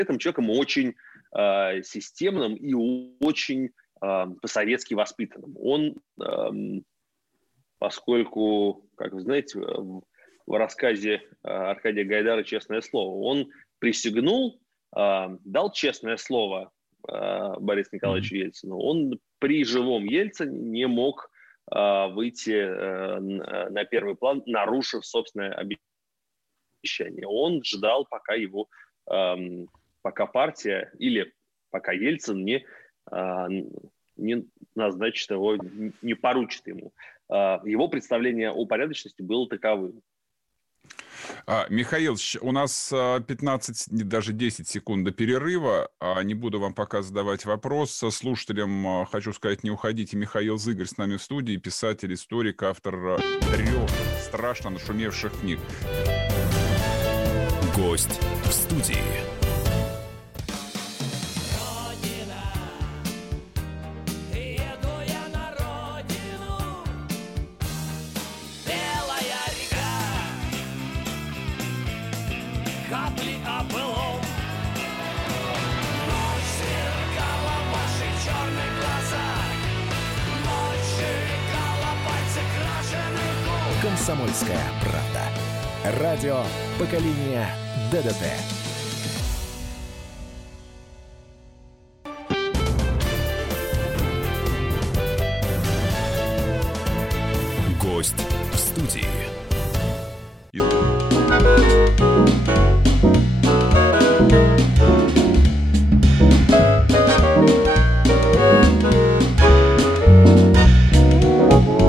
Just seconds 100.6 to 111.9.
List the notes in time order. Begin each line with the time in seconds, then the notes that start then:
Already playing: G1 F#3 B3 D#4 G#4
100.71 ride
100.82 B1
101.00 ride
101.11 F#3 A#3 B3 D#4 G#4, snare, hi-hat pedal, ride
101.15 F#3
101.28 A1 D#4 G#4 B4 F#5, ride
101.40 G#1 G#3 D#4 F#4 B4, ride
101.57 D#4 F#4 A#4, snare, ride
101.61 G#3
101.68 hi-hat pedal
101.87 ride
101.98 B1 F#3 B3 D#4 G#4, ride
102.16 F#3 G#3 A#3 B3 D#4
102.27 snare, hi-hat pedal, ride
102.45 E3 A3 C#4 F#4, ride
102.56 F#1, ride
102.85 snare, hi-hat pedal, ride
103.03 F#2 F#3 A3 B3 C#4 D#4
103.14 B1, ride
103.43 F#3 B3 D#4 A4, snare, hi-hat pedal, ride
103.61 ride
103.71 E2 A#3 D#4 F#4 C#5, ride
103.92 G#3 D#4 E4 B4
104.00 snare, hi-hat pedal, ride
104.19 B2 F#3 G#3 B3 D#4 E4
104.29 B1 G#3 D#4 E4 A#4, ride
104.58 snare, hi-hat pedal, ride
104.76 F#3 C#4 D#4 A4, kick, crash
104.87 D#2 F#3 A3 C#4 D#4 F4
104.97 snare
105.07 snare
105.15 F#3 A3 C#4 D#4 F4, snare, hi-hat pedal, ride
105.26 F#2
105.34 C#2, snare, ride
105.45 D2, ride
105.74 hi-hat pedal, high tom
105.91 C2, high tom
106.03 C#2, kick, snare, crash
106.20 E3 G#3 B3 C#4 D#4, kick
106.31 snare, hi-hat pedal, ride
106.41 E2
106.49 D2 C#4 G#4 B4 E5, snare, ride
106.59 G#1
106.78 kick
106.89 C#4 G#4 B4 D#5, snare, hi-hat pedal, ride
107.07 D#4 A#4 C#5 G5, snare, ride
107.18 D#2 A#3 D#4, ride
107.22 G4 C#5
107.35 D#3 G3 A#3 C#4 D#4
107.40 G3 C#4 D#4 A#4
107.47 snare, hi-hat pedal, ride
107.65 D#4 A#4 C#5 G5, muted upright bass stroke, ride
107.76 A#1, ride
108.05 G3 C#4 D#4 A#4, snare, hi-hat pedal, ride
108.22 ride
108.33 G#1 B3 F#4 G#4 C#5, ride
108.51 F#3 G#3 A#3 B3 D#4
108.62 D#2, snare, hi-hat pedal, ride
108.80 G#3 D#4 F#4 B4, ride
108.91 B1 G#3 D#4 F#4 A#4, ride
109.20 snare, hi-hat pedal, ride
109.38 E3 B3 C#4 E4 G#4 B4 C#5 G#5, kick, crash
109.48 C#2
109.77 F2, snare, hi-hat pedal, ride
109.81 E3 B3 C#4 G#4
109.96 ride
110.01 E3 D4 A4 A#4
110.06 F#2
110.24 F#3 A3 A#3 D4 E4, snare
110.36 snare, hi-hat pedal
110.54 F#4 B4 D#5 A#5, kick, crash
110.64 B1
110.92 C#2 F#3 A#3 B3 D#4, hi-hat pedal, ride
111.11 ride
111.19 D#2 D#3 A#3 B3 F#4, ride
111.39 F#3 A#3 B3 C#4 D#4
111.48 B1 E3 A#3 C#4 G#4, hi-hat pedal, ride
111.67 F#3 C#4 E4 A4, muted upright bass stroke
111.79 F#1, ride